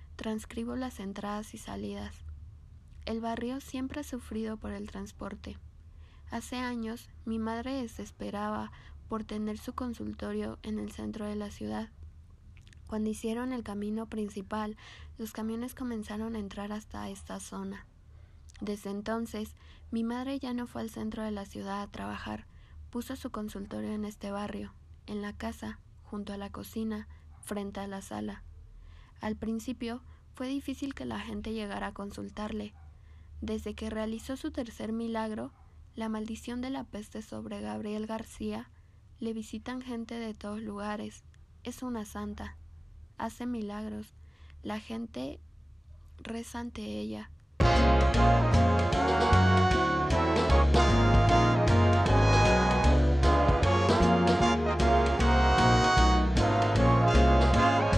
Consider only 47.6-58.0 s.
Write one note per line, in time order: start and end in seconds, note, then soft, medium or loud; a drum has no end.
47.60 47.73 A#1 loud
47.60 48.91 A#2 medium
47.60 48.91 G#3 medium
47.60 48.11 G#3 medium
47.60 47.73 A#3 medium
47.60 48.91 A#3 medium
47.60 47.73 C#4 medium
47.60 48.91 C#4 medium
47.60 48.11 C#4 medium
47.60 47.73 F4 medium
47.60 48.11 F4 medium
47.60 47.73 G#4 medium
47.60 48.11 G#4 medium
47.60 47.74 C5 medium
47.60 48.11 C5 medium
47.60 48.11 F5 medium
47.60 kick loud
47.60 crash medium
47.74 48.12 C2 loud
47.74 48.02 A#3 medium
47.74 48.02 C#4 medium
47.74 48.02 G#4 medium
47.74 48.03 C5 medium
47.74 hi-hat pedal medium
48.01 ride medium
48.14 48.52 A#1 medium
48.14 48.38 G#3 medium
48.14 48.41 A#3 medium
48.14 48.41 C#4 medium
48.14 48.38 C#4 medium
48.14 48.39 C#4 medium
48.14 48.38 F4 medium
48.14 48.41 G#4 medium
48.14 48.38 G#4 medium
48.14 48.42 C5 medium
48.14 48.39 C5 medium
48.14 48.39 F5 loud
48.14 kick soft
48.14 ride medium
48.40 48.54 C4 medium
48.40 48.54 D#4 medium
48.40 48.54 F4 medium
48.40 48.54 G#4 medium
48.40 48.54 D#5 medium
48.51 48.91 F2 medium
48.51 48.93 G#3 medium
48.51 48.79 A#3 medium
48.51 48.80 C#4 medium
48.51 48.93 C#4 medium
48.51 48.92 C#4 medium
48.51 48.93 F4 medium
48.51 48.80 G#4 medium
48.51 48.93 G#4 medium
48.51 48.80 C5 medium
48.51 48.93 C5 medium
48.51 48.92 F5 loud
48.51 kick soft
48.51 hi-hat pedal medium
48.51 ride medium
48.79 ride medium
48.92 49.30 D#2 medium
48.92 49.70 C#3 medium
48.92 49.19 D#3 soft
48.92 50.48 F#3 medium
48.92 49.20 G#3 soft
48.92 49.70 G#3 medium
48.92 49.68 A#3 medium
48.92 49.68 C#4 medium
48.92 49.20 C#4 medium
48.92 49.70 F#4 medium
48.92 50.07 F#4 medium
48.92 49.20 F#4 medium
48.92 49.67 A#4 medium
48.92 49.67 F5 medium
48.92 50.07 F#5 loud
48.92 kick soft
48.92 ride medium
49.06 snare soft
49.19 snare medium
49.32 49.70 F#2 loud
49.32 49.59 D#3 medium
49.32 49.59 G#3 medium
49.32 49.59 C#4 medium
49.32 49.60 F#4 medium
49.32 kick soft
49.32 hi-hat pedal soft
49.32 ride medium
49.57 ride medium
49.70 50.09 D2 medium
49.70 50.49 D3 medium
49.70 49.98 D3 medium
49.70 49.98 F#3 medium
49.70 50.49 C4 medium
49.70 49.99 C4 medium
49.70 50.49 E4 loud
49.70 49.99 E4 medium
49.70 kick soft
49.70 ride medium
50.10 50.48 E2 medium
50.10 50.37 D3 medium
50.10 50.38 F#3 medium
50.10 50.47 A3 medium
50.10 50.47 C4 medium
50.10 50.38 C4 medium
50.10 50.47 E4 medium
50.10 50.38 E4 medium
50.10 50.47 F#4 medium
50.10 50.48 A4 medium
50.10 50.47 E5 loud
50.10 kick soft
50.10 hi-hat pedal medium
50.10 ride medium
50.36 snare medium
50.36 ride medium
50.48 50.87 C#2 medium
50.48 50.76 C#3 medium
50.48 52.04 D#3 medium
50.48 50.76 F3 medium
50.48 52.81 G#3 medium
50.48 50.61 G#3 medium
50.48 50.61 A#3 medium
50.48 50.77 A#3 medium
50.48 50.62 A#3 medium
50.48 52.04 C#4 medium
50.48 50.60 C#4 medium
50.48 50.77 D#4 medium
50.48 52.04 F4 medium
50.48 50.62 F4 medium
50.48 50.62 G#4 medium
50.48 50.62 C#5 loud
50.48 kick soft
50.48 ride medium
50.74 51.24 G#3 medium
50.74 51.24 A#3 medium
50.74 51.24 F4 medium
50.74 51.26 G#4 medium
50.74 51.25 A#4 medium
50.74 51.26 F5 loud
50.74 snare loud
50.74 ride medium
50.78 51.26 D#4 medium
50.88 51.26 G#1 loud
50.88 51.15 C#3 medium
50.88 51.16 F3 medium
50.88 51.16 A#3 medium
50.88 51.16 D#4 medium
50.88 hi-hat pedal medium
51.14 kick medium
51.14 ride soft
51.27 51.65 A#1 loud
51.27 51.54 C#3 medium
51.27 51.55 F3 medium
51.27 51.52 G#3 loud
51.27 51.55 A#3 medium
51.27 51.52 A#3 loud
51.27 51.56 D#4 medium
51.27 51.53 D#4 medium
51.27 51.52 F4 medium
51.27 51.53 G#4 medium
51.27 51.53 A#4 medium
51.27 51.53 F5 loud
51.27 kick soft
51.27 ride medium
51.54 51.66 G#3 medium
51.54 51.66 A#3 medium
51.54 51.68 A#3 medium
51.54 51.67 D#4 medium
51.54 51.68 F4 medium
51.54 51.68 G#4 medium
51.54 51.68 D#5 loud
51.66 52.05 F#1 loud
51.66 51.94 C#3 medium
51.66 51.94 F3 medium
51.66 52.03 G#3 medium
51.66 52.03 A#3 medium
51.66 51.94 A#3 medium
51.66 51.94 D#4 medium
51.66 52.04 D#4 medium
51.66 52.03 F4 medium
51.66 52.04 G#4 medium
51.66 52.04 A#4 medium
51.66 52.04 F5 loud
51.66 kick soft
51.66 hi-hat pedal medium
51.66 ride medium
51.93 ride medium
52.05 52.44 G#1 loud
52.05 52.33 G#2 medium
52.05 53.00 B2 loud
52.05 52.84 C#3 medium
52.05 53.00 D#3 medium
52.05 52.34 F#3 medium
52.05 53.00 G#3 loud
52.05 53.62 B3 medium
52.05 52.33 B3 medium
52.05 52.34 C#4 medium
52.05 52.84 F#4 medium
52.05 53.01 F#4 loud
52.05 53.01 B4 loud
52.05 53.01 D#5 loud
52.05 53.02 G#5 loud
52.05 kick soft
52.05 ride medium
52.31 snare soft
52.44 52.83 B1 loud
52.44 52.72 G#2 medium
52.44 52.72 F#3 medium
52.44 52.72 B3 medium
52.44 52.72 C#4 medium
52.44 kick soft
52.44 hi-hat pedal medium
52.44 ride medium
52.71 ride medium
52.82 53.22 C#2 medium
52.82 53.10 C#3 medium
52.82 53.62 C#3 medium
52.82 53.62 D3 medium
52.82 53.11 F3 medium
52.82 53.11 B3 medium
52.82 53.11 D4 medium
52.82 53.62 F4 medium
52.82 kick soft
52.82 ride medium
53.22 53.61 D2 loud
53.22 53.51 C#3 medium
53.22 53.51 F3 medium
53.22 53.59 G#3 medium
53.22 53.59 B3 medium
53.22 53.51 B3 medium
53.22 53.59 F4 medium
53.22 53.61 G#4 medium
53.22 kick soft
53.22 snare soft
53.22 hi-hat pedal medium
53.22 ride medium
53.26 53.61 D4 medium
53.26 53.52 D4 medium
53.26 53.61 B4 medium
53.26 53.61 F5 medium
53.48 kick medium
53.48 ride medium
53.61 54.00 F#2 medium
53.61 53.88 F3 medium
53.61 53.90 F#3 medium
53.61 55.18 G#3 medium
53.61 53.87 A#3 medium
53.61 55.95 A#3 medium
53.61 53.90 A#3 medium
53.61 53.89 A#3 medium
53.61 53.87 C#4 medium
53.61 55.18 F4 medium
53.61 53.89 F4 medium
53.61 53.91 F4 medium
53.61 55.95 G#4 medium
53.61 53.88 G#4 medium
53.61 53.89 C#5 loud
53.61 kick soft
53.61 ride medium
53.65 53.91 G#4 medium
53.88 54.37 A#3 medium
53.88 54.37 C#4 medium
53.88 54.38 C#4 medium
53.88 54.37 F4 medium
53.88 54.38 G#4 medium
53.88 54.38 A#4 medium
53.88 54.38 F5 loud
53.88 snare loud
53.88 ride medium
54.00 54.39 F2 loud
54.00 54.29 F#3 medium
54.00 54.29 A#3 medium
54.00 54.29 F4 medium
54.00 54.29 G#4 medium
54.00 hi-hat pedal medium
54.27 snare medium
54.27 ride medium
54.40 54.78 D#2 loud
54.40 54.67 F#3 medium
54.40 54.51 A#3 medium
54.40 54.67 A#3 medium
54.40 54.52 C#4 loud
54.40 54.53 C#4 medium
54.40 54.52 F4 loud
54.40 54.68 F4 medium
54.40 54.52 G#4 medium
54.40 54.68 G#4 medium
54.40 54.53 A#4 medium
54.40 54.53 F5 loud
54.40 kick soft
54.64 54.73 C4 medium
54.64 54.71 D#4 medium
54.64 54.73 F4 medium
54.64 54.73 G#4 medium
54.64 54.73 D#5 medium
54.79 55.18 C#2 medium
54.79 55.06 F#3 medium
54.79 55.06 A#3 medium
54.79 55.17 A#3 medium
54.79 55.17 C#4 medium
54.79 55.07 F4 medium
54.79 55.17 F4 medium
54.79 55.07 G#4 medium
54.79 55.17 G#4 medium
54.79 55.17 A#4 medium
54.79 55.17 F5 loud
54.79 kick soft
54.79 hi-hat pedal medium
54.79 ride medium
55.06 ride medium
55.18 55.57 C2 loud
55.18 55.45 C3 medium
55.18 56.74 D#3 medium
55.18 55.93 A#3 medium
55.18 55.46 A#3 medium
55.18 55.96 C4 medium
55.18 56.32 D#4 loud
55.18 56.33 D#4 loud
55.18 55.46 D#4 medium
55.18 56.32 F#4 loud
55.18 55.46 F#4 medium
55.18 55.93 A#4 loud
55.18 55.94 C5 loud
55.18 56.33 F#5 loud
55.18 kick soft
55.18 ride medium
55.57 55.82 A#1 loud
55.57 55.85 C3 medium
55.57 55.85 A#3 medium
55.57 55.85 D#4 medium
55.57 55.85 F#4 medium
55.57 kick soft
55.57 hi-hat pedal medium
55.57 ride medium
55.84 ride medium
55.96 56.35 B1 medium
55.96 56.24 B2 medium
55.96 56.75 A3 medium
55.96 56.24 A3 medium
55.96 56.74 B3 medium
55.96 56.75 D#4 medium
55.96 56.25 D#4 medium
55.96 56.25 F4 medium
55.96 kick soft
55.96 ride medium
56.35 56.74 G#1 loud
56.35 56.63 B2 medium
56.35 56.73 F#3 medium
56.35 56.63 A3 medium
56.35 56.74 A3 medium
56.35 56.64 D#4 medium
56.35 56.74 D#4 medium
56.35 56.64 F4 medium
56.35 56.74 F4 medium
56.35 56.74 A4 medium
56.35 56.74 B4 medium
56.35 56.74 F5 loud
56.35 kick soft
56.35 hi-hat pedal medium
56.35 ride medium
56.62 ride medium
56.74 57.13 A#1 loud
56.74 57.98 A#2 loud
56.74 57.02 F3 medium
56.74 57.98 G#3 medium
56.74 57.00 G#3 medium
56.74 57.02 G#3 loud
56.74 57.98 A#3 medium
56.74 57.02 A#3 medium
56.74 57.98 C#4 loud
56.74 57.03 C#4 medium
56.74 57.01 C#4 medium
56.74 57.03 F4 loud
56.74 57.03 G#4 medium
56.74 57.03 C5 medium
56.74 kick soft
56.74 ride medium
56.79 57.03 C4 medium
56.79 57.03 C#5 loud
57.01 57.50 G#3 medium
57.01 57.51 C#4 medium
57.01 57.50 F4 medium
57.01 57.52 C5 medium
57.06 57.53 C#4 medium
57.06 57.53 G#4 medium
57.06 57.53 F5 loud
57.14 57.52 C2 loud
57.14 57.41 A#3 medium
57.14 57.41 C#4 medium
57.14 57.42 G#4 medium
57.14 57.42 C5 medium
57.14 kick soft
57.14 hi-hat pedal medium
57.14 ride medium
57.40 snare soft
57.53 57.92 G#1 loud
57.53 57.78 G#3 loud
57.53 57.81 A#3 soft
57.53 57.78 C#4 medium
57.53 57.81 C#4 medium
57.53 57.79 C#4 loud
57.53 57.78 F4 loud
57.53 57.81 G#4 medium
57.53 57.79 G#4 loud
57.53 57.82 C5 medium
57.53 57.79 C5 loud
57.53 57.79 F5 loud
57.53 kick soft
57.53 ride medium
57.80 57.94 C#3 medium
57.80 57.94 F3 medium
57.80 57.94 G#3 medium
57.80 57.95 F4 loud
57.80 57.95 C5 loud
57.80 57.94 C#5 loud
57.80 57.94 G#5 loud
57.92 57.98 F#1 loud
57.92 57.98 C#3 medium
57.92 57.98 A#3 medium
57.92 57.98 C#4 medium
57.92 57.98 G#4 medium
57.92 kick soft
57.92 hi-hat pedal medium
57.92 ride medium